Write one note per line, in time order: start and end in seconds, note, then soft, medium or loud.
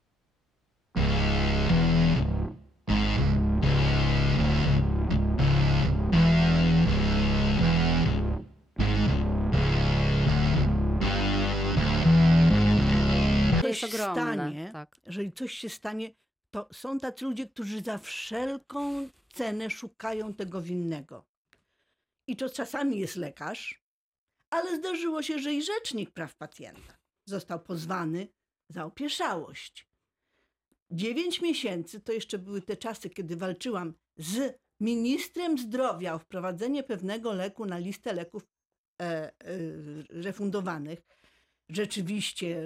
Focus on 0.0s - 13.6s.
0.97 1.66 C#1 medium
0.97 1.69 C#2 medium
1.70 2.12 E1 medium
1.70 2.14 E2 loud
2.16 2.42 C#1 medium
2.16 2.38 C#2 medium
2.89 3.15 G#1 medium
2.89 3.16 G#2 medium
3.18 3.60 C#1 medium
3.18 3.54 C#2 medium
3.62 4.32 C#1 loud
3.62 4.35 C#2 loud
4.38 4.63 D1 loud
4.38 4.64 D2 loud
4.65 5.07 C#1 medium
4.65 5.02 C#2 medium
5.11 5.37 C#1 medium
5.11 5.33 C#2 medium
5.38 5.81 C#1 loud
5.38 5.83 C#2 loud
5.84 6.10 C#1 medium
5.84 6.07 C#2 medium
6.12 6.82 E1 medium
6.12 6.85 E2 medium
6.86 7.56 C#1 medium
6.86 7.59 C#2 loud
7.60 8.02 E1 medium
7.60 8.04 E2 loud
8.05 8.32 C#1 medium
8.05 8.28 C#2 medium
8.78 9.05 G#1 medium
8.78 9.07 G#2 loud
9.07 9.50 C#1 medium
9.07 9.45 C#2 medium
9.53 10.24 C#1 medium
9.53 10.26 C#2 loud
10.27 10.54 D1 loud
10.27 10.55 D2 loud
10.56 10.99 C#1 medium
10.56 10.93 C#2 medium
11.01 11.72 G1 medium
11.01 11.75 G2 loud
11.76 12.02 D1 medium
11.76 12.04 D2 loud
12.04 12.47 E1 medium
12.04 12.49 E2 loud
12.50 12.77 G#1 medium
12.50 12.78 G#2 loud
12.78 13.49 C#1 medium
12.78 13.51 C#2 loud
13.52 13.62 E1 medium
13.52 13.62 E2 loud